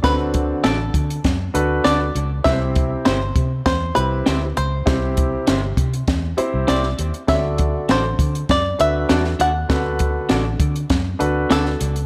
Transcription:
<<
  \new Staff \with { instrumentName = "Five-string banjo" } { \time 4/4 \key d \mixolydian \tempo 4 = 100 b'4 a'2 d''4 | e''4 c''4 c''8 b'4 c''8~ | c''2~ c''8 r8 d''4 | e''4 c''4 d''8 e''4 fis''8~ |
fis''2~ fis''8 r8 a'4 | }
  \new Staff \with { instrumentName = "Clean electric guitar" } { \time 4/4 \key d \mixolydian r4 <d' fis' a' d''>8 r4. <d' fis' a' d''>8 r8 | r4 <c' e' g' c''>8 r4. <c' e' g' c''>8 r8 | r4 <c' e' g' c''>8 r4. <c' e' g' c''>8 r8 | r4 <d' fis' a' d''>8 r4. <d' fis' a' d''>8 <d' fis' a' d''>8 |
r4 <d' fis' a' d''>8 r4. <d' fis' a' d''>8 r8 | }
  \new Staff \with { instrumentName = "Grand piano" } { \time 4/4 \key d \mixolydian <c' d' fis' a'>4 r4. <d' fis' a' b'>4 r8 | <c' e' g' b' c''>4 r4. <c' e' g' e''>4 r8 | <c' e' g' c''>4 r4. <c' e' g' c''>4 r8 | <d' fis' a' cis'' d''>4 r4. <d' fis' a' b'>4 r8 |
<d' fis' a' b'>4 r4. <d' fis' a' b'>4 r8 | }
  \new Staff \with { instrumentName = "Grand piano" } { \clef bass \time 4/4 \key d \mixolydian d4. r2 r8 | c4. r2 r8 | c4. r2 r8 | d4. r2 r8 |
d4. r2 r8 | }
  \new Staff \with { instrumentName = "Fingered electric bass" } { \clef bass \time 4/4 \key d \mixolydian d,4 a,,8 d8 fis,8 d,8 d,8 cis,8 | c,4 g,,8 c8 e,8 c,8 d,8 cis,8 | c,4 g,,8 c8 e,8 r16 c,16 c,8 ees,16 r16 | d,4 a,,8 d8 fis,8 d,8 e,8 ees,8 |
d,4 a,,8 d8 fis,8 d,8 d,8 cis,8 | }
  \new DrumStaff \with { instrumentName = "Drums" } \drummode { \time 4/4 <hh bd sn>8 <hh bd>8 <hh sn>8 <hh bd>16 hh16 <hh bd sn>8 hh8 <hh sn>8 hh8 | <hh bd sn>8 <hh bd>8 <hh sn>8 <hh bd>8 <hh bd sn>8 hh8 <hh sn>8 hh8 | <hh bd sn>8 <hh bd>8 <hh sn>8 <hh bd>16 hh16 <hh bd sn>8 hh8 <hh sn>16 sn16 hh16 hh16 | <hh bd sn>8 <hh bd>8 <hh sn>8 <hh bd>16 hh16 <hh bd sn>8 hh8 <hh sn>16 sn16 hh8 |
<hh bd sn>8 <hh bd>8 <hh sn>8 <hh bd>16 hh16 <hh bd sn>8 hh8 <hh sn>16 sn16 hh16 hh16 | }
>>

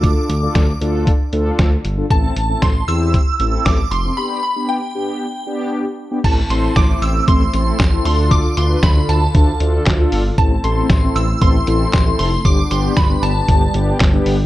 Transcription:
<<
  \new Staff \with { instrumentName = "Synth bell" } { \time 4/4 \key a \minor \tempo 4 = 116 d'''4. r2 r8 | a''4 c'''8 e'''4. d'''8 c'''8 | b''8 b''8 g''4. r4. | a''8 c'''8 d'''8 e'''8 c'''4. c'''8 |
d'''8 c'''8 b''8 a''4 r4. | a''8 c'''4 e'''8 c'''4. c'''8 | d'''8 c'''8 b''8 a''4 r4. | }
  \new Staff \with { instrumentName = "Analog polysynth" } { \time 4/4 \key a \minor <d' f' a'>8 r16 <d' f' a'>8 r16 <d' f' a'>8 r8 <d' f' a'>8. r8 <d' f' a'>16 | <c' e' a'>8 r16 <c' e' a'>8 r16 <c' e' g'>8 r8 <c' e' a'>8. r8 <c' e' a'>16 | <b d' g'>8 r16 <b d' g'>8 r16 <b d' g'>8 r8 <b d' g'>8. r8 <b d' g'>16 | <c' e' a'>16 r16 <c' e' a'>8 r16 <c' e' c''>8 r16 <c' e' a'>16 r16 <c' e' a'>8 r16 <c' e' a'>16 <d' f' a'>8~ |
<d' f' a'>16 r16 <d' f' b'>8 r16 <d' f' a'>8 r16 <d' f' a'>16 r16 <d' f' a'>8 r16 <d' f' a'>8 r16 | <c' e' a'>16 r16 <c' e' a'>8 r16 <c' e' a'>8 r16 <c' e' a'>16 r16 <c' e' a'>8 r16 <c' e' a'>8 r16 | <b d' g'>16 r16 <b d' g'>8 r16 <b d' g'>8 r16 <b d' g'>16 r16 <b d' g'>8 r16 <b d' g'>8 r16 | }
  \new Staff \with { instrumentName = "Analog synth pad" } { \time 4/4 \key a \minor r1 | r1 | r1 | <a c' e'>2.~ <a c' e'>8 <d d' f' a'>8~ |
<d d' f' a'>1 | <a c' e'>1 | <g b d'>1 | }
  \new Staff \with { instrumentName = "Analog synth bass" } { \clef bass \time 4/4 \key a \minor d,8 d,8 d,8 d,8. r16 d,8 d,8 g,,8 | a,,8 a,,8 a,,8 e,8. r16 a,,8 a,,8 f,,8 | r1 | a,,8 a,,8 a,,8 a,,8 a,,8 a,,8 a,,8 d,8~ |
d,8 d,8 d,8 d,8 d,8 d,8 d,8 g,,8 | a,,8 a,,8 a,,8 a,,8 a,,8 a,,8 a,,8 f,,8 | g,,8 g,,8 g,,8 g,,8 g,,8 g,,8 g,,8 g,,8 | }
  \new DrumStaff \with { instrumentName = "Drums" } \drummode { \time 4/4 <hh bd>8 hh8 <hh bd sn>8 hh8 <hh bd>8 hh8 <hh bd sn>8 hh8 | <hh bd>8 hh8 <hh bd sn>8 hh8 <hh bd>8 hh8 <hh bd sn>8 hh8 | r4 r4 r4 r4 | <cymc hh bd>8 hh8 <hh bd sn>8 hh8 <hh bd>8 hh8 <hc hh bd sn>8 hho8 |
<hh bd>8 hh8 <hh bd sn>8 hh8 <hh bd>8 hh8 <hc hh bd sn>8 hho8 | <hh bd>8 hh8 <hh bd sn>8 hh8 <hh bd>8 hh8 <hc hh bd sn>8 hho8 | <hh bd>8 hh8 <hh bd sn>8 hh8 <hh bd>8 hh8 <hc hh bd sn>8 hho8 | }
>>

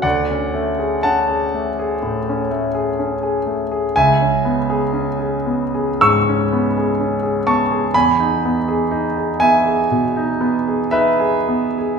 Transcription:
\new Staff \with { instrumentName = "Grand piano" } { \time 4/4 \key d \mixolydian \tempo 4 = 62 << { <d'' fis''>4 <fis'' a''>4. r4. | \key cis \minor <e'' gis''>2 <cis''' e'''>4. <a'' cis'''>8 | <gis'' b''>4. <e'' gis''>4. <b' e''>4 | } \\ { d,16 cis'16 a16 gis'16 cis'16 gis'16 a16 gis'16 a,16 cis'16 a16 gis'16 cis'16 gis'16 a16 gis'16 | cis,16 cis'16 b16 gis'16 cis'16 gis'16 b16 gis'16 gis,16 cis'16 b16 gis'16 cis'16 gis'16 b16 gis'16 | e,16 dis'16 b16 gis'16 dis'16 gis'16 b16 gis'16 b,16 dis'16 b16 gis'16 dis'16 gis'16 b16 gis'16 | } >> }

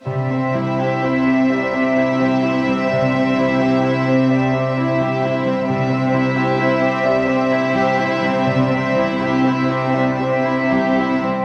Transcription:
<<
  \new Staff \with { instrumentName = "Violin section" } { \time 12/8 \key c \major \tempo 4. = 43 e''1. | e''1. | }
  \new Staff \with { instrumentName = "Harp" } { \time 12/8 \key c \major c16 c'16 g16 e'16 c''16 g'16 e''16 g'16 e'16 g16 c'16 g16 c16 c'16 g16 e'16 c''16 g'16 e''16 g'16 e'16 g16 c'16 g16 | c16 c'16 g16 e'16 c''16 g'16 e''16 g'16 e'16 g16 c'16 g16 c16 c'16 g16 e'16 c''16 g'16 e''16 g'16 e'16 g16 c'16 g16 | }
  \new Staff \with { instrumentName = "Violin section" } { \time 12/8 \key c \major g16 c'16 e'16 g'16 e'16 c'16 g16 c'16 e'16 g'16 e'16 c'16 g16 c'16 e'16 g'16 e'16 c'16 g16 c'16 e'16 g'16 e'16 c'16 | g16 c'16 e'16 g'16 e'16 c'16 g16 c'16 e'16 g'16 e'16 c'16 g16 c'16 e'16 g'16 e'16 c'16 g16 c'16 e'16 g'16 e'16 c'16 | }
  \new Staff \with { instrumentName = "Viola section" } { \time 12/8 \key c \major c'1. | c'1. | }
  \new Staff \with { instrumentName = "Cello section" } { \clef bass \time 12/8 \key c \major c1. | c1. | }
>>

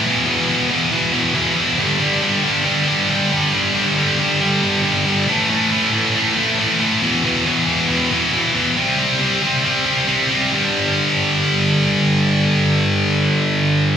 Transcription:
\new Staff \with { instrumentName = "Distorted electric guitar" } { \clef bass \time 4/4 \key g \major \tempo 4 = 137 <e, b, e>8 <e, b, e>8 <e, b, e>8 <e, b, e>8 <e, b, e>8 <e, b, e>8 <e, b, e>8 <e, b, e>8 | <g, d g>8 <g, d g>8 <g, d g>8 <g, d g>8 <g, d g>8 <g, d g>8 <g, d g>8 <g, d g>8 | <g, d g>8 <g, d g>8 <g, d g>8 <g, d g>8 <g, d g>8 <g, d g>8 <g, d g>8 <g, d g>8 | <a, e a>8 <a, e a>8 <a, e a>8 <a, e a>8 <a, e a>8 <a, e a>8 <a, e a>8 <a, e a>8 |
<e, b, e>8 <e, b, e>8 <e, b, e>8 <e, b, e>8 <e, b, e>8 <e, b, e>8 <e, b, e>8 <e, b, e>8 | <c g c'>8 <c g c'>8 <c g c'>8 <c g c'>8 <c g c'>8 <c g c'>8 <c g c'>8 <c g c'>8 | <g, d g>1~ | <g, d g>1 | }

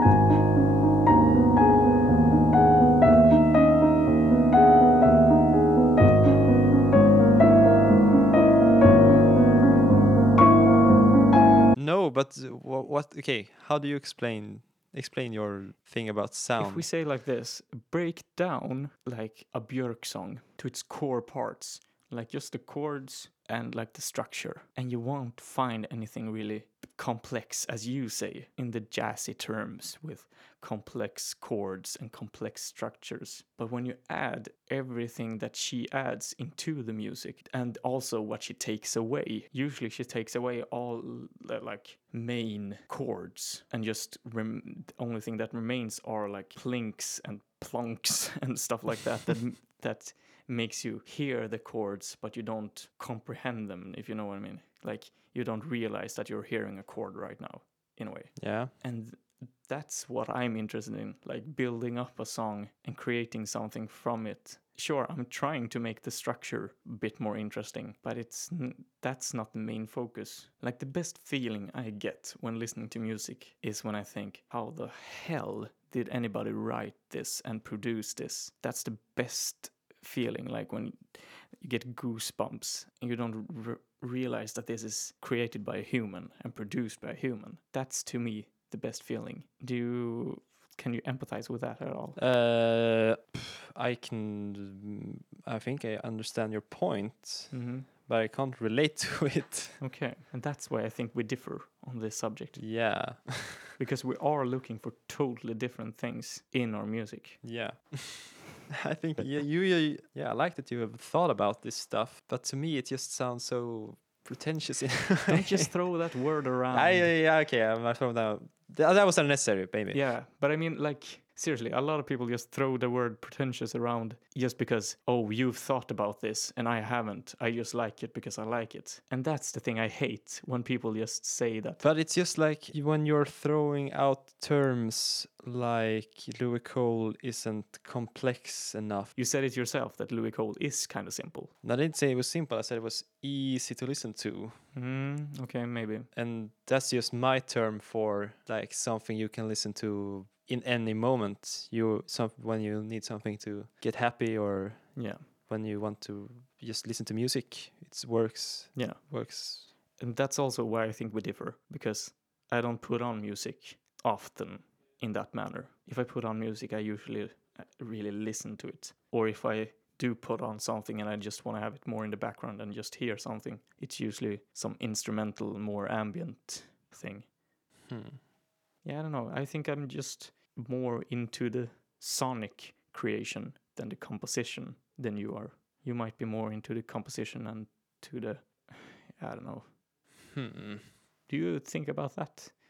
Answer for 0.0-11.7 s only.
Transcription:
<<
  \new Staff \with { instrumentName = "Grand piano" } { \time 12/8 \key gis \minor \tempo 4. = 41 gis''4 ais''8 gis''4 fis''8 e''8 dis''4 fis''8 e''4 | dis''4 cis''8 e''4 dis''8 cis''4. cis'''4 gis''8 | }
  \new Staff \with { instrumentName = "Grand piano" } { \time 12/8 \key gis \minor gis,,16 dis'16 cis'16 dis'16 dis,16 b16 gis'16 b16 dis,16 dis'16 gis'16 b16 dis,16 dis'16 cis'16 dis'16 dis,16 b16 gis'16 b16 dis,16 dis'16 gis'16 b16 | gis,,16 cis'16 b16 cis'16 gis,16 ais16 e'16 ais16 gis,16 cis'16 e'16 ais16 gis,,16 cis'16 b16 cis'16 gis,16 ais16 e'16 ais16 gis,16 cis'16 e'16 ais16 | }
>>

